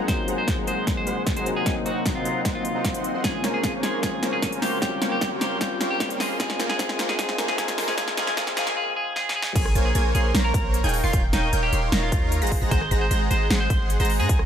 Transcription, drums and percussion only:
0.08 kick, snare, closed hi-hat
0.28 closed hi-hat
0.48 kick, snare, closed hi-hat
0.67 closed hi-hat
0.87 kick, snare, closed hi-hat
1.07 closed hi-hat
1.27 kick, snare, closed hi-hat
1.37 closed hi-hat
1.46 closed hi-hat
1.66 kick, snare, closed hi-hat
1.86 closed hi-hat
2.06 kick, snare, closed hi-hat
2.25 closed hi-hat
2.45 kick, snare, closed hi-hat
2.65 closed hi-hat
2.85 kick, snare, closed hi-hat
2.94 closed hi-hat
3.04 closed hi-hat
3.24 kick, snare, closed hi-hat
3.44 snare, closed hi-hat
3.63 kick, snare, closed hi-hat
3.83 snare, closed hi-hat
4.03 kick, snare, closed hi-hat
4.23 snare, closed hi-hat
4.42 kick, snare, closed hi-hat
4.53 closed hi-hat
4.62 snare, open hi-hat
4.82 kick, snare, closed hi-hat
5.02 snare, closed hi-hat
5.21 kick, snare, closed hi-hat
5.41 snare, closed hi-hat
5.61 kick, snare, closed hi-hat
5.81 snare, closed hi-hat
6.00 kick, snare, closed hi-hat
6.10 closed hi-hat
6.20 snare, open hi-hat
6.40 kick, snare, closed hi-hat
6.50 snare
6.60 snare, closed hi-hat
6.69 snare
6.79 kick, snare, closed hi-hat
6.89 snare
6.99 snare, closed hi-hat
7.09 snare
7.19 kick, snare, closed hi-hat
7.29 snare
7.38 snare, closed hi-hat
7.48 snare
7.58 kick, snare, closed hi-hat
7.68 snare, closed hi-hat
7.78 snare, open hi-hat
7.88 snare
7.98 kick, snare, closed hi-hat
8.08 snare
8.17 snare, closed hi-hat
8.27 snare
8.37 kick, snare, closed hi-hat
8.47 snare
8.57 snare, closed hi-hat
8.67 snare
9.16 snare
9.29 snare
9.42 snare
9.56 kick, closed hi-hat, crash
9.66 cross-stick
9.75 closed hi-hat
9.95 closed hi-hat
10.15 closed hi-hat
10.35 snare, closed hi-hat
10.54 kick, closed hi-hat
10.74 closed hi-hat
10.84 closed hi-hat
10.89 closed hi-hat
10.94 open hi-hat
11.13 kick, closed hi-hat
11.33 snare, closed hi-hat
11.53 closed hi-hat
11.73 closed hi-hat
11.92 snare, closed hi-hat
12.12 kick, closed hi-hat
12.32 closed hi-hat
12.42 closed hi-hat
12.47 closed hi-hat
12.52 kick, open hi-hat
12.71 kick, closed hi-hat
12.81 cross-stick
12.91 closed hi-hat
13.11 closed hi-hat
13.31 closed hi-hat
13.50 snare, closed hi-hat
13.70 kick, closed hi-hat
13.90 closed hi-hat
14.00 closed hi-hat
14.05 closed hi-hat
14.10 open hi-hat
14.29 kick, closed hi-hat
14.39 cross-stick

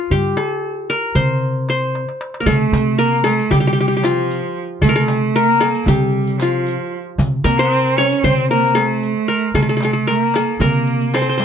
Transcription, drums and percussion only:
0.11 darbuka dum
0.37 darbuka tek
0.90 darbuka tek
1.03 darbuka ka
1.16 darbuka dum
1.43 darbuka ka
1.55 darbuka ka
1.69 darbuka tek
1.95 darbuka tek
2.09 darbuka ka
2.21 darbuka tek
2.34 darbuka ka
2.47 riq, darbuka dum
2.73 riq, darbuka tek
3.25 riq, darbuka tek
3.38 riq, darbuka ka
3.51 riq, darbuka dum
3.77 darbuka ka
3.91 riq, darbuka ka
4.04 riq, darbuka tek
4.30 riq, darbuka ka
4.57 darbuka ka
4.81 riq, darbuka dum
5.08 riq, darbuka tek
5.60 riq, darbuka tek
5.74 riq, darbuka ka
5.86 riq, darbuka dum
6.14 darbuka ka
6.27 riq, darbuka ka
6.40 riq, darbuka tek
6.66 riq, darbuka ka
6.92 darbuka ka
7.18 riq, darbuka dum
7.44 riq, darbuka tek
7.98 riq, darbuka tek
8.12 riq
8.24 riq, darbuka dum
8.63 riq, darbuka ka
8.76 riq, darbuka tek
9.03 riq, darbuka ka
9.29 darbuka ka
9.54 riq, darbuka dum
9.80 riq, darbuka tek
10.34 riq, darbuka tek
10.48 darbuka ka
10.61 riq, darbuka dum
10.87 riq, darbuka ka
11.01 riq, darbuka ka
11.14 riq, darbuka tek
11.40 riq, darbuka tek

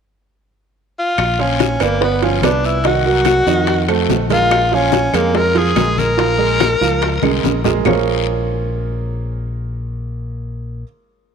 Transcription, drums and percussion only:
1.18 high bongo, high conga, high timbale, long guiro, claves
1.39 high conga
1.60 high bongo, high conga, high timbale, low timbale, short guiro
1.80 high bongo, high timbale, short guiro, claves
2.02 high bongo, high conga, long guiro
2.22 high bongo, high conga, high timbale
2.42 high bongo, low bongo, high conga, high timbale, low timbale, short guiro, claves
2.64 short guiro
2.84 high bongo, high conga, high timbale, long guiro
3.05 high conga
3.25 high bongo, high conga, high timbale, low timbale, short guiro, claves
3.47 high bongo, high conga, short guiro
3.67 high bongo, high conga, high timbale, long guiro
3.88 high bongo, high conga, high timbale, claves
4.09 high bongo, low bongo, high conga, low timbale, short guiro
4.30 high conga, high timbale, short guiro
4.51 high bongo, high timbale, long guiro, claves
4.71 high conga
4.92 high bongo, high conga, high timbale, low timbale, short guiro
5.14 high bongo, high timbale, short guiro, claves
5.34 high bongo, high conga, long guiro
5.55 high bongo, high conga, high timbale
5.76 high bongo, low bongo, high conga, high timbale, low timbale, short guiro, claves
5.98 high conga, short guiro
6.19 high bongo, high conga, high timbale, long guiro
6.40 high conga
6.60 high bongo, high conga, high timbale, low timbale, short guiro, claves
6.81 high bongo, high conga, short guiro
7.02 high bongo, high conga, high timbale, long guiro
7.22 high bongo, high conga, high timbale, claves
7.43 high bongo, low bongo, high conga, high timbale, short guiro
7.64 low conga, low timbale, short guiro
7.85 low bongo, low conga, low timbale, long guiro, claves

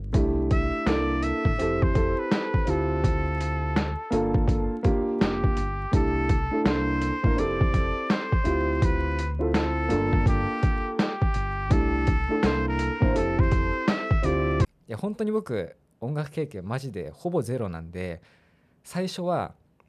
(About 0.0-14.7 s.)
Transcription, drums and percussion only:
0.14 kick, closed hi-hat
0.51 kick, closed hi-hat
0.87 snare, closed hi-hat
1.23 closed hi-hat
1.45 kick
1.60 closed hi-hat
1.82 kick
1.95 kick, closed hi-hat
2.32 snare, closed hi-hat
2.54 kick
2.67 closed hi-hat
3.04 kick, closed hi-hat
3.40 closed hi-hat
3.76 snare, closed hi-hat
4.12 closed hi-hat
4.35 kick
4.48 kick, closed hi-hat
4.84 kick, closed hi-hat
5.21 snare, closed hi-hat
5.44 kick
5.57 closed hi-hat
5.93 kick, closed hi-hat
6.29 kick, closed hi-hat
6.66 snare, closed hi-hat
7.01 closed hi-hat
7.24 kick
7.38 closed hi-hat
7.61 kick
7.74 kick, closed hi-hat
8.10 snare, closed hi-hat
8.33 kick
8.45 closed hi-hat
8.82 kick, closed hi-hat
9.19 closed hi-hat
9.54 snare, closed hi-hat
9.90 closed hi-hat
10.13 kick
10.26 kick, closed hi-hat
10.63 kick, closed hi-hat
10.99 snare, closed hi-hat
11.22 kick
11.34 closed hi-hat
11.71 kick, closed hi-hat
12.07 kick, closed hi-hat
12.43 snare, closed hi-hat
12.79 closed hi-hat
13.02 kick
13.16 closed hi-hat
13.39 kick
13.52 kick, closed hi-hat
13.88 snare, closed hi-hat
14.11 kick
14.23 closed hi-hat
14.60 kick, closed hi-hat

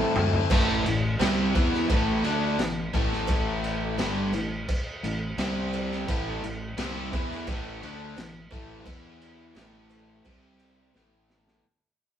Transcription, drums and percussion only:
0.16 mid tom
0.33 floor tom
0.50 kick, crash, cowbell
0.86 crash
1.19 snare, cowbell, crash
1.55 kick, cowbell, crash
1.74 snare
1.90 kick, cowbell, crash
2.24 crash
2.59 snare, cowbell, crash
2.94 kick, cowbell, crash
3.12 snare
3.27 kick, cowbell, crash
3.64 crash
3.98 snare, cowbell, crash
4.33 cowbell, crash
4.68 kick, cowbell, crash
5.04 crash
5.38 snare, cowbell, crash
5.73 cowbell, crash
5.92 snare
6.08 kick, cowbell, crash
6.44 crash
6.78 snare, cowbell, crash
7.13 kick, cowbell, crash
7.31 snare
7.47 kick, cowbell, crash
7.83 crash
8.17 snare, cowbell, crash
8.51 kick, cowbell, crash
8.86 kick, cowbell, crash
9.21 crash
9.55 snare, cowbell, crash
9.90 cowbell, crash
10.25 kick, cowbell, crash
10.59 crash
10.94 snare, cowbell
11.30 snare
11.48 snare

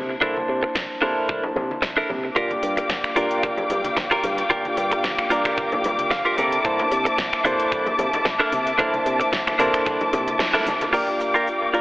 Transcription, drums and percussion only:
0.22 kick
0.37 high conga
0.75 kick, snare
1.29 kick
1.43 low conga
1.56 low conga
1.71 high conga
1.83 kick, snare
2.10 high conga, low conga
2.36 kick, closed hi-hat, shaker
2.50 closed hi-hat, muted conga, high conga
2.63 open hi-hat, shaker
2.77 closed hi-hat, muted conga, shaker
2.89 kick, snare, closed hi-hat, shaker
3.04 finger snap, closed hi-hat
3.16 open hi-hat, muted conga, shaker
3.31 closed hi-hat, shaker
3.43 kick, closed hi-hat, muted conga, shaker
3.57 closed hi-hat, low conga
3.70 open hi-hat, low conga, shaker
3.84 closed hi-hat, muted conga, high conga, shaker
3.97 kick, snare, closed hi-hat, shaker
4.11 finger snap, closed hi-hat, muted conga
4.24 open hi-hat, high conga, low conga, shaker
4.38 closed hi-hat, shaker
4.50 kick, closed hi-hat, muted conga, shaker
4.65 closed hi-hat, high conga
4.77 open hi-hat, muted conga, shaker
4.92 closed hi-hat, shaker
5.04 kick, snare, closed hi-hat, shaker
5.19 finger snap, closed hi-hat, muted conga
5.31 open hi-hat, shaker
5.45 finger snap, closed hi-hat, muted conga, shaker
5.58 kick, closed hi-hat, shaker
5.72 closed hi-hat, low conga
5.84 open hi-hat, muted conga, low conga, shaker
5.99 closed hi-hat, high conga, shaker
6.11 kick, snare, closed hi-hat, muted conga, shaker
6.26 closed hi-hat
6.38 open hi-hat, high conga, low conga, shaker
6.52 closed hi-hat, muted conga, shaker
6.65 kick, closed hi-hat, shaker
6.79 closed hi-hat, muted conga, high conga
6.92 open hi-hat, shaker
7.06 closed hi-hat, shaker
7.18 kick, snare, closed hi-hat, muted conga, shaker
7.33 finger snap, closed hi-hat
7.45 open hi-hat, muted conga, shaker
7.60 closed hi-hat, shaker
7.72 kick, closed hi-hat, shaker
7.86 closed hi-hat, muted conga, low conga
7.99 open hi-hat, low conga, shaker
8.13 closed hi-hat, muted conga, high conga, shaker
8.25 kick, snare, closed hi-hat, shaker
8.40 finger snap, closed hi-hat
8.52 open hi-hat, muted conga, high conga, low conga, shaker
8.67 closed hi-hat, shaker
8.79 kick, closed hi-hat, muted conga, shaker
8.94 closed hi-hat, high conga
9.06 open hi-hat, shaker
9.21 closed hi-hat, muted conga, shaker
9.33 kick, snare, closed hi-hat, shaker
9.47 finger snap, closed hi-hat, muted conga, high conga
9.59 open hi-hat, shaker
9.74 finger snap, closed hi-hat, shaker
9.86 kick, closed hi-hat, muted conga, shaker
10.01 closed hi-hat, low conga
10.13 open hi-hat, muted conga, low conga, shaker
10.28 closed hi-hat, high conga, shaker
10.40 snare, closed hi-hat, shaker
10.54 closed hi-hat, muted conga
10.67 open hi-hat, high conga, low conga, shaker
10.81 closed hi-hat, muted conga, shaker
10.94 crash, cabasa
11.21 cabasa
11.35 cabasa
11.47 cabasa
11.74 cabasa

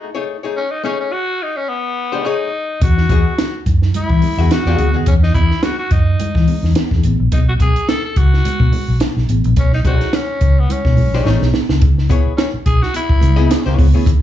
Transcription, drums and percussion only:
2.82 kick, closed hi-hat, muted conga
2.97 snare
3.09 kick, closed hi-hat, muted conga
3.38 snare, closed hi-hat, high conga
3.66 kick, closed hi-hat
3.82 snare
3.94 closed hi-hat, low conga
4.10 kick
4.22 open hi-hat, muted conga, low conga
4.51 snare, closed hi-hat, high conga
4.66 snare, high conga
4.78 closed hi-hat, high conga
5.06 kick, closed hi-hat, muted conga
5.23 snare
5.34 kick, closed hi-hat, muted conga
5.51 snare
5.63 snare, closed hi-hat, high conga
5.91 kick, closed hi-hat
6.20 closed hi-hat, low conga
6.35 kick, snare
6.48 open hi-hat, muted conga, low conga
6.64 snare
6.75 snare, closed hi-hat, high conga
6.91 kick, snare, high conga
7.03 closed hi-hat, high conga
7.32 kick, closed hi-hat, muted conga
7.60 kick, closed hi-hat, muted conga
7.76 closed hi-hat
7.89 snare, closed hi-hat, high conga
8.16 kick, closed hi-hat
8.33 snare
8.45 closed hi-hat, muted conga, low conga
8.60 kick
8.72 open hi-hat, muted conga, low conga
9.00 snare, closed hi-hat, high conga
9.17 snare, high conga
9.29 closed hi-hat, high conga
9.44 closed hi-hat
9.56 kick, closed hi-hat, muted conga
9.73 snare
9.85 kick, closed hi-hat, muted conga
10.01 snare, closed hi-hat
10.13 snare, closed hi-hat, high conga
10.41 kick, closed hi-hat
10.70 closed hi-hat, low conga
10.85 kick, snare
10.97 open hi-hat, muted conga, low conga
11.14 snare
11.25 snare, high conga
11.42 snare, high conga
11.54 snare, high conga
11.69 snare
11.82 kick, closed hi-hat, muted conga
11.98 snare
12.09 kick, closed hi-hat, muted conga
12.38 snare, closed hi-hat, high conga
12.66 kick, closed hi-hat
12.82 snare
12.94 closed hi-hat, muted conga
13.09 kick
13.21 closed hi-hat, muted conga, low conga
13.50 snare, closed hi-hat, high conga
13.67 snare
13.79 kick, open hi-hat, high conga
14.06 kick, closed hi-hat, muted conga

